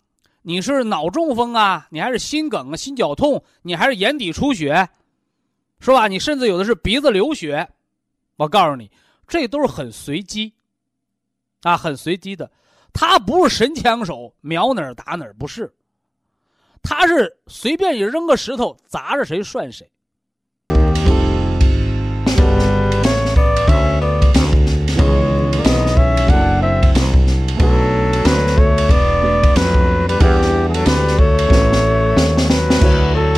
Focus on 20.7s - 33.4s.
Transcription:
20.70 21.04 D#2 medium
20.70 21.69 D#3 medium
20.70 21.03 A#3 medium
20.70 21.04 C4 medium
20.70 21.05 D#4 medium
20.70 21.06 G4 medium
20.70 21.69 G4 medium
20.70 21.06 C5 medium
20.75 kick medium
20.95 ride medium
21.04 21.73 F1 medium
21.04 22.33 G3 medium
21.04 22.34 C4 medium
21.04 22.35 D#4 medium
21.04 kick medium
21.04 ride medium
21.09 22.36 F4 medium
21.09 22.37 A4 medium
21.61 kick medium
21.61 ride medium
21.73 22.35 G#1 medium
22.26 snare medium
22.35 23.04 G1 loud
22.35 24.95 C#3 medium
22.35 24.93 G3 medium
22.35 22.99 G3 medium
22.35 24.94 B3 medium
22.35 kick loud
22.35 ride medium
22.39 24.96 F#4 medium
22.39 24.96 A4 medium
22.39 23.00 B4 medium
22.59 snare soft
22.92 ride medium
23.03 23.65 A1 medium
23.03 23.34 A3 medium
23.03 23.34 C#5 medium
23.03 snare loud
23.03 hi-hat pedal soft
23.03 ride medium
23.25 snare soft
23.36 23.70 B3 medium
23.36 23.70 D5 medium
23.36 kick medium
23.56 ride medium
23.68 24.30 D2 medium
23.68 24.00 C#4 medium
23.68 24.01 E5 loud
23.68 kick medium
23.68 ride medium
24.01 24.31 B3 medium
24.01 24.31 D5 medium
24.22 kick medium
24.22 ride medium
24.34 24.96 D2 medium
24.34 snare loud
24.34 hi-hat pedal soft
24.34 ride medium
24.53 kick medium
24.66 snare soft
24.88 snare soft
24.88 ride medium
24.96 25.61 C#2 loud
24.96 26.25 E3 medium
24.96 25.60 G#3 medium
24.96 26.26 B3 soft
24.96 26.27 C#4 medium
24.96 25.61 C#5 medium
24.96 kick loud
24.96 ride medium
25.00 26.27 D#3 soft
25.00 26.28 G#4 medium
25.53 ride medium
25.59 25.66 A#3 medium
25.59 25.66 D5 medium
25.64 26.30 B1 medium
25.64 25.99 B3 medium
25.64 25.99 D#5 medium
25.64 snare loud
25.64 hi-hat pedal soft
25.64 ride medium
25.86 snare soft
25.97 26.31 C#4 medium
25.97 26.31 E5 medium
25.97 kick medium
26.17 ride medium
26.26 26.91 F#1 medium
26.26 27.55 F#3 medium
26.26 27.56 A#3 medium
26.26 27.57 D4 medium
26.26 26.61 D4 medium
26.26 26.62 F#5 loud
26.26 kick medium
26.26 ride medium
26.31 27.58 E4 medium
26.31 27.59 A4 medium
26.62 26.92 C4 medium
26.62 26.92 E5 medium
26.83 kick medium
26.83 ride medium
26.95 27.57 C2 medium
26.95 snare loud
26.95 hi-hat pedal soft
26.95 ride medium
27.14 kick medium
27.27 snare soft
27.48 ride medium
27.57 28.22 B1 loud
27.57 28.25 F#3 medium
27.57 29.18 A3 medium
27.57 29.19 B3 medium
27.57 29.20 D4 medium
27.57 kick loud
27.57 ride medium
27.61 29.20 F#4 medium
27.61 28.28 A4 medium
27.61 29.21 B4 medium
28.13 ride medium
28.25 28.87 D2 medium
28.25 28.59 F#3 medium
28.25 28.60 B4 medium
28.25 snare loud
28.25 hi-hat pedal soft
28.25 ride medium
28.47 snare soft
28.58 28.92 A3 medium
28.58 28.92 C#5 medium
28.58 kick medium
28.78 ride medium
28.89 29.52 E1 medium
28.89 29.57 B3 medium
28.89 29.58 D5 loud
28.89 kick medium
28.89 ride medium
29.21 30.20 A3 soft
29.21 30.20 B3 soft
29.21 30.17 D4 soft
29.21 30.21 F#4 soft
29.21 30.21 B4 soft
29.43 kick medium
29.43 ride medium
29.56 30.17 F2 medium
29.56 30.08 F#3 medium
29.56 30.08 B4 loud
29.56 snare loud
29.56 hi-hat pedal soft
29.56 ride medium
29.74 kick medium
30.08 30.22 G3 medium
30.08 30.23 B4 medium
30.08 ride medium
30.17 30.83 E2 loud
30.17 30.68 E3 medium
30.17 31.47 G3 medium
30.17 31.47 D4 medium
30.17 31.48 E4 medium
30.17 kick loud
30.17 ride medium
30.21 30.68 G4 medium
30.21 31.50 B4 medium
30.21 31.49 F#5 medium
30.42 snare soft
30.69 30.75 E3 soft
30.69 30.76 G#4 medium
30.74 30.88 F#3 medium
30.74 30.88 A4 medium
30.74 ride medium
30.86 31.48 D2 loud
30.86 31.21 G3 medium
30.86 31.20 B4 medium
30.86 snare loud
30.86 hi-hat pedal soft
30.86 ride medium
31.08 snare soft
31.19 32.43 A3 medium
31.19 32.44 C#5 medium
31.19 kick medium
31.39 ride medium
31.48 32.13 A1 medium
31.48 32.77 A3 medium
31.48 32.78 C#4 medium
31.48 32.79 F#4 soft
31.48 kick medium
31.48 snare medium
31.53 32.80 A4 medium
31.53 32.80 B4 medium
31.72 snare soft
32.16 32.78 D#2 medium
32.16 snare medium
32.37 snare medium
32.43 32.50 A3 medium
32.43 32.52 C#5 medium
32.49 33.14 F#3 medium
32.49 33.15 B4 medium
32.49 snare medium
32.70 snare medium
32.78 33.37 D2 medium
32.78 33.37 A3 medium
32.78 33.37 D4 medium
32.78 33.37 E4 medium
32.78 kick loud
32.78 crash medium
32.83 33.37 F#4 medium
32.83 33.37 C#5 medium
33.14 33.37 F#3 medium
33.14 33.37 A4 medium

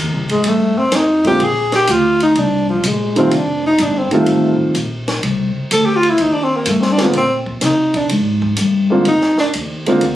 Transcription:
0.00 0.13 D#2 medium
0.13 0.28 C2 medium
0.29 0.44 A1 medium
0.29 0.49 G#3 medium
0.29 ride soft
0.44 0.75 G2 medium
0.44 0.80 A3 medium
0.44 ride medium
0.78 0.97 C4 medium
0.78 muted upright bass stroke soft
0.92 1.39 F2 medium
0.92 1.26 D#4 medium
0.92 snare soft
0.92 hi-hat pedal medium
0.92 ride medium
1.24 1.39 D3 medium
1.24 1.39 G#3 soft
1.24 1.39 A#3 soft
1.24 1.40 C4 soft
1.24 1.40 F4 medium
1.24 1.45 G4 medium
1.24 kick soft
1.24 ride soft
1.40 1.87 A#1 medium
1.40 1.75 G#4 medium
1.40 ride soft
1.72 1.92 G4 medium
1.72 snare soft
1.72 ride soft
1.87 2.34 D2 medium
1.87 2.22 F4 medium
1.87 hi-hat pedal medium
1.87 ride medium
2.20 2.40 D#4 medium
2.20 ride soft
2.35 2.82 C2 medium
2.35 2.69 D4 medium
2.35 ride medium
2.69 2.88 F3 medium
2.83 3.30 A#1 medium
2.83 3.17 G#3 medium
2.83 hi-hat pedal medium
2.83 ride medium
3.16 3.30 D#3 medium
3.16 3.30 G3 medium
3.16 3.31 A3 medium
3.16 3.31 C4 medium
3.16 3.36 C4 medium
3.16 3.31 F4 medium
3.16 ride soft
3.31 3.78 F1 medium
3.31 3.66 D4 medium
3.31 ride medium
3.67 3.84 D#4 medium
3.78 4.10 G1 medium
3.78 3.99 D4 medium
3.78 hi-hat pedal medium
3.78 ride medium
3.98 4.15 C4 medium
4.11 4.72 D#3 medium
4.11 4.72 G3 medium
4.11 4.72 A3 medium
4.11 4.60 A3 medium
4.11 4.72 C4 medium
4.11 4.73 F4 medium
4.11 muted upright bass stroke soft
4.11 ride soft
4.26 4.57 A1 medium
4.26 ride medium
4.59 muted upright bass stroke soft
4.74 5.21 A#1 medium
4.74 hi-hat pedal soft
4.74 ride medium
5.08 snare soft
5.08 ride soft
5.23 5.53 C2 medium
5.23 ride medium
5.56 muted upright bass stroke soft
5.71 6.17 D2 medium
5.71 5.87 A4 medium
5.71 hi-hat pedal medium
5.71 ride medium
5.86 5.97 G4 medium
5.96 6.11 F4 medium
6.03 ride soft
6.09 6.23 E4 medium
6.18 6.65 D#2 medium
6.18 6.34 D#4 medium
6.18 ride medium
6.33 6.45 D4 medium
6.43 6.58 C4 medium
6.56 6.71 A#3 medium
6.66 7.13 G2 medium
6.66 hi-hat pedal medium
6.66 ride medium
6.70 6.83 A3 medium
6.81 6.94 C4 medium
6.81 snare soft
6.92 7.06 D4 medium
6.98 7.13 D3 medium
6.98 7.13 G#3 soft
6.98 7.13 A#3 soft
6.98 7.14 C4 soft
6.98 7.14 F4 medium
6.98 snare soft
6.98 ride soft
7.05 7.13 B3 medium
7.13 7.61 A#2 medium
7.13 ride medium
7.17 7.36 C4 medium
7.46 kick soft
7.61 8.08 C3 medium
7.61 7.94 D#4 medium
7.61 snare soft
7.61 hi-hat pedal soft
7.61 ride medium
7.94 8.10 D4 medium
7.94 kick soft
7.94 ride soft
8.09 8.56 G#2 medium
8.09 ride medium
8.42 kick soft
8.56 9.04 G2 medium
8.56 hi-hat pedal medium
8.56 ride medium
8.90 9.04 D3 medium
8.90 9.04 G#3 medium
8.90 9.04 A#3 medium
8.90 9.04 C4 medium
8.90 9.05 F4 medium
9.05 9.36 F2 medium
9.05 9.37 D#4 medium
9.05 ride medium
9.21 snare soft
9.38 9.48 D4 medium
9.38 muted upright bass stroke soft
9.38 snare soft
9.53 10.00 D#2 medium
9.53 hi-hat pedal medium
9.53 ride medium
9.86 10.00 D3 medium
9.86 10.00 G#3 medium
9.86 10.00 A#3 medium
9.86 10.01 C4 medium
9.86 10.01 F4 medium
9.86 ride soft
10.01 10.15 D2 medium
10.01 ride medium

